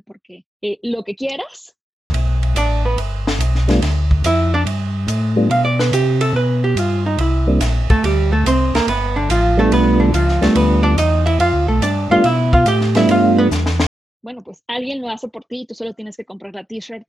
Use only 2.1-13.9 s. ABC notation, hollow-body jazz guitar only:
X:1
M:4/4
L:1/8
Q:"Swing" 1/4=142
K:Gmix
V:1 name="Hollow-body jazz guitar"
z2 [Dd] [B,B] z4 | z2 [Ee] [Dd] z4 | (3f d B G A B G F _E | E2 z [A,A] [G,G] [A,A] [Cc] [_B,_B] |
[B,B] [D,D] [F,F] [A,A] [B,B] [D,D] [F,F] [A,A] | [B,B] [Dd] [_E_e] [=E=e] [Ff] [A,A] [Dd] [Ff] | [Ee] [Ff] [Gg] [Ee] [Ff] [B,B] z2 |]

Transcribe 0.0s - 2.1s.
porque eh, lo que quieras,